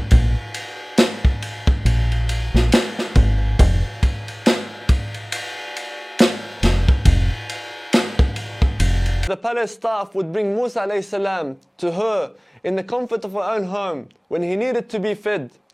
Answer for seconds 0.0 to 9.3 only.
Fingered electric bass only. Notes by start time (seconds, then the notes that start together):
0.12 A#1
1.85 A#1
2.54 A#1
3.16 G#1
3.60 F1
6.63 F1
7.06 F1
8.80 F1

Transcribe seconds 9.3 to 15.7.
the palace staff would bring Musa salam to her in the comfort of her own home when he needed to be fed,